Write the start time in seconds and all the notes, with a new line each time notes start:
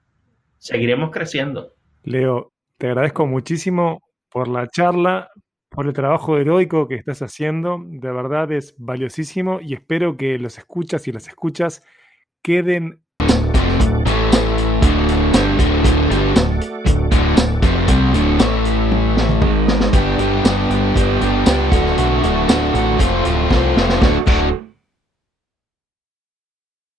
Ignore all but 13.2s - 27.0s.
Already playing: A3 F#4 D5
13.28 D1 D2 A2, snare, closed hi-hat, tambourine
13.54 F1 F2 C3 F3, kick, snare, closed hi-hat
13.68 snare
13.80 D1 D2 A2, kick, closed hi-hat
14.05 A1 A2 E3 A3 E4 E5, closed hi-hat
14.32 snare, closed hi-hat, tambourine
14.58 closed hi-hat
14.81 D1 D2 A2 D3 A3 F#4 D5, kick, closed hi-hat
15.09 closed hi-hat
15.33 G1 G2 D3 G3, snare, closed hi-hat, tambourine
15.58 D1 D2 A2 D3, kick, closed hi-hat
15.83 D1 D2 A2 D3, kick, closed hi-hat
16.10 G1 G2 D3 G3, closed hi-hat
16.35 D1 D2 A2, snare, closed hi-hat, tambourine
16.61 closed hi-hat
16.85 D1 D2 A2, kick, closed hi-hat
17.11 D1 D2 A2 D3, kick, closed hi-hat
17.36 D1 D2 A2, snare, closed hi-hat, tambourine
17.62 F1 F2 C3 F3, kick, snare, closed hi-hat
17.88 C2 C3 G3 C4, kick, closed hi-hat
18.13 D1 D2 A2 D3, closed hi-hat
18.39 A1 A2 E3 A3 E4 E5, snare, closed hi-hat, tambourine
18.65 closed hi-hat
18.91 high tom
19.17 snare
19.29 mid tom
19.41 G#1 G#2 D#3 G#3 D#4 D#5, kick
19.68 snare
19.80 snare
19.93 G1 G2 D3 G3 B3 D4 G4 D5, kick, closed hi-hat
20.18 G1 G3 B3 D4 G4, closed hi-hat
20.44 G1 G2 D3 G3 B3 D4 G4, snare, closed hi-hat, tambourine
20.69 G1 G3 B3 D4 G4, closed hi-hat
20.95 G1 G2 D3 G3 B3 D4 G4, kick, closed hi-hat
21.21 G1 G3 B3 D4 G4, closed hi-hat
21.46 C#2 G3 B3 D4 G4, snare, closed hi-hat, tambourine
21.70 D1 D2 A2 D3 A3 D4 F#4 A4 D5, kick, snare, closed hi-hat
21.74 F#3
21.86 snare
21.96 B1 D2 A2 D3 A3 F#4, closed hi-hat
22.21 D1 D3 A3 F#4 A4, closed hi-hat
22.25 A3 D4
22.47 D1 D2 A2 D3 F#3 A3 F#4, snare, closed hi-hat, tambourine
22.51 D4 A4
22.73 A1 D3 A3 D4 F#4 A4, closed hi-hat
22.98 F1 F2 C3 F3 A3 A#3 C4 F4 F#4 A4 C#5, kick, closed hi-hat
23.18 A3 F4 C5
23.24 D1 F3 A3 C4 F4, closed hi-hat
23.49 C2 F3 A3 C4 F4 A4, kick, snare
23.76 F1 F3 A3 C4 F4, snare
23.89 snare
24.01 D1 D2 A2 D3 F#3 A3 D4 F#4 A4, kick, snare
24.05 A3 F#4 D5
24.26 D1 D2 A2 D3 F#3 A3 D4 F#4 A4, kick, crash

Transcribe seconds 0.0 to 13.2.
seguiremos creciendo. Leo, te agradezco muchísimo por la charla, por el trabajo heroico que estás haciendo. De verdad es valiosísimo y espero que los escuchas y las escuchas queden